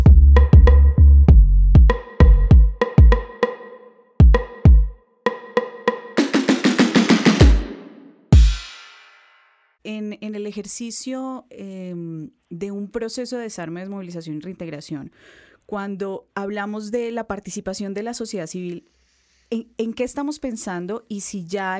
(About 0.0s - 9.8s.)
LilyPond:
<<
  \new Staff \with { instrumentName = "808-style bass" } { \clef bass \time 4/4 \key cis \dorian \tempo 4 = 98 cis,8. cis,8. cis,8 fis,,4 r8 fis,,8 | r1 | r1 | r1 | }
  \new DrumStaff \with { instrumentName = "Drums" } \drummode { \time 4/4 bd8 ss16 bd16 ss4 bd8. bd16 ss8 <bd ss>8 | bd8 ss16 bd16 ss8 ss8 r8. bd16 ss8 bd8 | r8 ss8 ss8 ss8 sn16 sn16 sn16 sn16 sn16 sn16 sn16 sn16 | <bd sn>4 r8 <cymc bd>8 r4 r4 | }
>>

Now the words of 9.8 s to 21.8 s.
en, en, el ejercicio em, de un proceso de desarme, desmovilización y reintegración, cuando hablamos de la participación de la sociedad civil, ¿En, qué estamos pensando y si ya